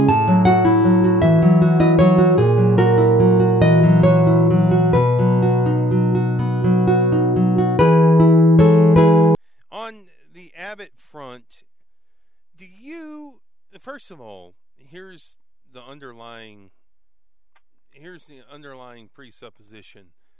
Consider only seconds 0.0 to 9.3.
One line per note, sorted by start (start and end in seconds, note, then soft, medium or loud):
0.00 0.10 C#4 medium
0.09 1.42 A2 medium
0.09 0.45 A5 loud
0.28 0.83 F#3 medium
0.45 1.03 F#4 medium
0.45 1.20 F#5 medium
0.65 1.79 E4 medium
0.84 1.22 F#3 medium
1.04 1.60 F#4 medium
1.22 2.38 E3 medium
1.22 1.78 E5 medium
1.42 1.99 F#3 medium
1.62 2.17 F#4 medium
1.80 2.38 E4 medium
1.80 1.98 D#5 medium
1.99 2.38 F#3 medium
1.99 2.36 C#5 medium
2.18 2.38 F#4 soft
2.38 4.92 A#2 medium
2.38 2.76 G#4 medium
2.57 3.19 F#3 soft
2.78 3.39 F#4 medium
2.78 3.58 A#4 medium
2.98 4.26 E4 soft
3.20 3.82 F#3 soft
3.40 4.03 F#4 soft
3.61 4.96 E3 soft
3.61 4.03 D#5 medium
3.83 4.49 F#3 soft
4.03 4.70 F#4 soft
4.03 4.91 C#5 medium
4.27 4.96 E4 soft
4.50 4.96 F#3 soft
4.71 4.95 F#4 soft
4.93 7.75 B2 medium
4.93 7.30 B4 medium
5.19 5.90 F#3 soft
5.42 6.14 F#4 soft
5.66 7.11 D#4 soft
5.91 6.63 F#3 soft
6.15 6.86 F#4 soft
6.39 7.80 B3 soft
6.64 7.35 F#3 soft
6.88 7.57 F#4 soft
7.12 7.80 D#4 soft
7.36 7.79 F#3 soft
7.58 7.80 F#4 soft
7.79 9.35 E3 medium
7.79 8.55 G#4 medium
7.79 8.55 B4 medium
8.20 8.96 E4 medium
8.59 9.35 G#3 medium
8.59 8.96 A4 medium
8.59 8.96 C#5 medium
8.96 9.35 E4 medium
8.96 9.35 G#4 medium
8.96 9.35 B4 medium